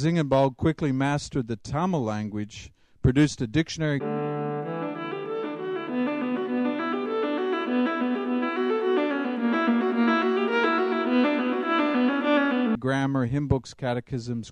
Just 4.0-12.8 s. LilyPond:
\new Staff \with { instrumentName = "Viola" } { \time 3/4 \key d \major \tempo 4 = 104 d4 e16 d'16 e'16 g'16 a'16 d'16 fis'16 e'16 | \key b \minor b16 d'16 b16 fis'16 b16 d'16 e'16 g'16 a'16 d'16 fis'16 e'16 | b16 e'16 b16 g'16 b16 e'16 fis'16 a'16 fis'16 d'16 cis'16 b16 | ais16 e'16 ais16 fis'16 ais16 e'16 fis'16 g'16 ais'16 e'16 fis'16 e'16 |
b16 d'16 b16 fis'16 e'16 d'16 b16 cis'16 d'16 cis'16 b16 a16 | }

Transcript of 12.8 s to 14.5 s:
grammar, hymn books, catechisms,